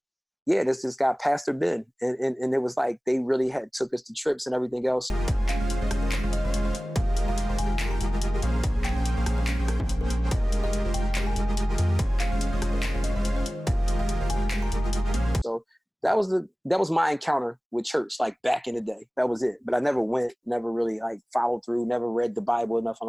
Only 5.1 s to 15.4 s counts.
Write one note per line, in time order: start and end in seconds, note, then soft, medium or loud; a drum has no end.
5.10 5.26 F1 medium
5.10 8.38 D#3 medium
5.10 5.25 G#3 medium
5.10 5.26 G#3 medium
5.10 5.26 A#3 medium
5.10 5.25 F4 medium
5.10 5.26 G4 medium
5.10 5.25 A#4 medium
5.10 5.25 D#5 loud
5.28 5.58 F1 loud
5.28 5.57 G#3 loud
5.28 5.57 C#4 medium
5.28 5.58 F4 medium
5.28 6.73 F4 medium
5.28 5.58 C5 medium
5.28 6.73 C5 medium
5.28 5.58 G#5 loud
5.28 kick loud
5.28 closed hi-hat medium
5.49 5.65 F5 medium
5.49 clap medium
5.49 closed hi-hat medium
5.60 5.79 F1 loud
5.60 5.79 G#3 loud
5.60 5.78 C#4 medium
5.60 5.78 F4 medium
5.60 5.78 C5 medium
5.60 5.78 F5 loud
5.70 closed hi-hat medium
5.81 5.89 F1 loud
5.81 5.88 G#3 loud
5.81 5.89 C#4 medium
5.81 5.89 F4 medium
5.81 5.89 C5 medium
5.81 5.88 D#5 loud
5.91 6.21 F1 loud
5.91 6.20 G#3 medium
5.91 6.20 C#4 medium
5.91 6.20 F4 medium
5.91 6.20 C5 medium
5.91 6.20 D#5 medium
5.91 cross-stick medium
5.91 closed hi-hat medium
6.03 6.26 A#4 loud
6.12 clap loud
6.12 closed hi-hat medium
6.23 6.42 F1 loud
6.23 6.41 G#3 loud
6.23 6.41 C#4 medium
6.23 6.41 F4 medium
6.23 6.41 C5 medium
6.23 6.41 F5 loud
6.33 6.57 D#5 loud
6.33 closed hi-hat medium
6.44 6.72 F1 loud
6.44 6.73 G#3 medium
6.44 6.74 C#4 medium
6.44 6.74 F4 medium
6.44 6.74 C5 medium
6.44 6.74 F5 medium
6.54 closed hi-hat medium
6.65 6.89 C5 medium
6.74 11.95 G#3 medium
6.74 8.41 A#3 medium
6.74 8.41 G4 medium
6.74 closed hi-hat medium
6.95 7.26 F1 loud
6.95 7.25 G#3 medium
6.95 7.25 F4 medium
6.95 7.25 G4 medium
6.95 7.25 A#4 medium
6.95 7.25 D#5 loud
6.95 7.20 F5 loud
6.95 kick loud
6.95 closed hi-hat medium
7.17 closed hi-hat medium
7.28 7.47 F1 loud
7.28 7.46 G#3 medium
7.28 7.46 F4 medium
7.28 7.46 G4 medium
7.28 7.46 A#4 medium
7.28 7.46 D#5 loud
7.28 7.52 F5 loud
7.38 closed hi-hat medium
7.49 7.57 F1 loud
7.49 7.56 G#3 medium
7.49 7.56 F4 medium
7.49 7.56 G4 medium
7.49 7.56 A#4 medium
7.49 7.56 C5 loud
7.58 7.99 F1 medium
7.58 7.98 G#3 medium
7.58 7.98 F4 medium
7.58 7.98 G4 medium
7.58 7.98 A#4 medium
7.58 7.98 G5 medium
7.58 7.82 G#5 medium
7.58 closed hi-hat medium
7.80 clap loud
7.80 closed hi-hat medium
7.91 8.14 A#5 loud
8.01 8.41 F1 loud
8.01 8.40 G#3 medium
8.01 8.40 F4 medium
8.01 8.40 G4 medium
8.01 8.40 A#4 medium
8.01 8.40 D#5 loud
8.01 closed hi-hat medium
8.22 closed hi-hat medium
8.42 8.62 A#1 loud
8.42 8.61 A#3 medium
8.42 8.61 C#4 medium
8.42 10.30 C#4 medium
8.42 8.61 G#4 medium
8.42 8.61 C5 medium
8.42 8.61 F5 loud
8.42 closed hi-hat medium
8.64 8.94 A#1 loud
8.64 8.93 A#3 loud
8.64 8.93 C#4 medium
8.64 kick loud
8.64 closed hi-hat medium
8.84 9.01 G5 medium
8.84 clap medium
8.84 closed hi-hat medium
8.96 9.15 A#1 loud
8.96 9.14 A#3 medium
8.96 9.14 C#4 medium
8.96 9.14 G#4 medium
8.96 9.14 C5 medium
8.96 9.14 G5 loud
9.06 closed hi-hat medium
9.17 9.25 A#1 loud
9.17 9.24 A#3 medium
9.17 9.24 C#4 medium
9.17 9.24 G#4 medium
9.17 9.24 C5 medium
9.17 9.24 F5 loud
9.26 9.57 A#1 loud
9.26 9.56 A#3 medium
9.26 9.56 C#4 medium
9.26 9.56 G#4 medium
9.26 9.56 C5 medium
9.26 9.56 F5 medium
9.26 cross-stick medium
9.26 closed hi-hat medium
9.38 9.61 C5 loud
9.47 clap loud
9.47 closed hi-hat medium
9.59 9.78 A#1 loud
9.59 9.77 A#3 loud
9.59 9.77 C#4 medium
9.59 9.77 G#4 medium
9.59 9.77 C5 medium
9.59 9.77 G5 loud
9.68 9.92 A#4 medium
9.68 cross-stick medium
9.68 closed hi-hat medium
9.80 10.29 A#1 medium
9.80 10.29 A#3 medium
9.80 10.29 C#4 medium
9.80 10.29 G#4 medium
9.80 10.29 G5 medium
9.80 kick medium
9.89 closed hi-hat medium
10.01 10.24 A#4 medium
10.10 closed hi-hat medium
10.31 10.62 F1 loud
10.31 13.43 D#3 medium
10.31 10.61 G#3 medium
10.31 11.98 A#3 medium
10.31 10.61 F4 medium
10.31 10.61 G4 medium
10.31 11.98 G4 medium
10.31 10.61 A#4 medium
10.31 10.55 D#5 loud
10.31 10.61 D#5 loud
10.31 kick loud
10.31 closed hi-hat medium
10.52 closed hi-hat medium
10.64 10.82 F1 loud
10.64 10.82 G#3 medium
10.64 10.82 F4 medium
10.64 10.82 G4 medium
10.64 10.82 A#4 medium
10.64 10.87 D#5 loud
10.64 10.82 D#5 loud
10.73 closed hi-hat medium
10.85 10.92 F1 loud
10.85 10.92 G#3 medium
10.85 10.92 F4 medium
10.85 10.92 G4 medium
10.85 10.92 A#4 medium
10.85 10.92 C5 medium
10.94 11.34 F1 medium
10.94 11.34 G#3 medium
10.94 11.34 F4 medium
10.94 11.34 G4 medium
10.94 11.34 A#4 medium
10.94 11.18 G5 medium
10.94 11.34 G5 medium
10.94 closed hi-hat medium
11.15 clap loud
11.15 closed hi-hat medium
11.27 11.50 G#5 medium
11.36 11.76 F1 loud
11.36 11.76 G#3 loud
11.36 11.76 F4 medium
11.36 11.76 G4 medium
11.36 11.76 A#4 medium
11.36 11.76 D#5 loud
11.36 closed hi-hat medium
11.57 closed hi-hat medium
11.78 11.97 F2 medium
11.78 11.97 G#3 medium
11.78 11.97 F4 medium
11.78 11.97 G4 medium
11.78 11.97 A#4 medium
11.78 11.97 D#5 loud
11.78 closed hi-hat medium
11.99 12.29 F1 loud
11.99 12.29 G#3 loud
11.99 12.29 C#4 medium
11.99 12.29 F4 medium
11.99 13.45 F4 medium
11.99 12.29 C5 medium
11.99 13.45 C5 medium
11.99 12.29 G#5 loud
11.99 kick loud
11.99 closed hi-hat medium
12.20 12.36 F5 medium
12.20 clap medium
12.20 closed hi-hat medium
12.31 12.50 F1 loud
12.31 12.50 G#3 loud
12.31 12.50 C#4 medium
12.31 12.50 F4 medium
12.31 12.50 C5 medium
12.31 12.50 F5 loud
12.41 closed hi-hat medium
12.52 12.60 F1 loud
12.52 12.60 G#3 loud
12.52 12.60 C#4 medium
12.52 12.60 F4 medium
12.52 12.60 C5 medium
12.52 12.60 D#5 loud
12.62 12.92 F1 loud
12.62 12.92 G#3 medium
12.62 12.92 C#4 medium
12.62 12.92 F4 medium
12.62 12.92 C5 medium
12.62 12.92 D#5 medium
12.62 cross-stick medium
12.62 closed hi-hat medium
12.73 12.97 A#4 loud
12.83 clap loud
12.83 closed hi-hat medium
12.94 13.13 F1 loud
12.94 13.13 G#3 medium
12.94 13.13 C#4 medium
12.94 13.13 F4 medium
12.94 13.13 C5 medium
12.94 13.13 F5 loud
13.04 13.28 D#5 medium
13.04 closed hi-hat medium
13.15 13.43 F1 loud
13.15 13.45 G#3 medium
13.15 13.45 C#4 medium
13.15 13.45 F4 medium
13.15 13.45 C5 medium
13.15 13.45 F5 medium
13.25 closed hi-hat medium
13.36 13.60 C5 medium
13.46 15.12 D#3 medium
13.46 15.42 G#3 medium
13.46 15.12 A#3 medium
13.46 15.12 G4 medium
13.46 closed hi-hat medium
13.67 13.97 F1 loud
13.67 13.97 G#3 medium
13.67 13.97 F4 medium
13.67 13.97 G4 medium
13.67 13.97 A#4 medium
13.67 13.97 D#5 loud
13.67 13.91 F5 loud
13.67 kick loud
13.67 closed hi-hat medium
13.88 closed hi-hat medium
13.99 14.18 F1 loud
13.99 14.18 G#3 medium
13.99 14.18 F4 medium
13.99 14.18 G4 medium
13.99 14.18 A#4 medium
13.99 14.18 D#5 loud
13.99 14.23 F5 loud
14.09 closed hi-hat medium
14.20 14.28 F1 loud
14.20 14.28 G#3 medium
14.20 14.28 F4 medium
14.20 14.28 G4 medium
14.20 14.28 A#4 medium
14.20 14.28 C5 medium
14.30 14.70 F1 loud
14.30 14.70 G#3 medium
14.30 14.70 F4 medium
14.30 14.70 G4 medium
14.30 14.70 A#4 medium
14.30 14.70 G5 medium
14.30 14.54 G#5 medium
14.30 closed hi-hat medium
14.51 clap loud
14.51 closed hi-hat medium
14.62 14.86 A#5 medium
14.72 15.15 F1 loud
14.72 15.12 G#3 medium
14.72 15.12 F4 medium
14.72 15.12 G4 medium
14.72 15.12 A#4 medium
14.72 15.12 D#5 loud
14.72 closed hi-hat medium
14.93 closed hi-hat medium
15.14 15.33 A#1 loud
15.14 15.33 A#3 medium
15.14 15.33 C#4 medium
15.14 15.33 G#4 medium
15.14 15.33 C5 medium
15.14 15.33 F5 loud
15.14 closed hi-hat medium
15.35 15.42 A#1 medium
15.35 15.42 A#3 loud
15.35 15.42 C#4 medium
15.35 15.42 G#4 medium
15.35 15.42 C5 medium
15.35 kick loud
15.35 closed hi-hat medium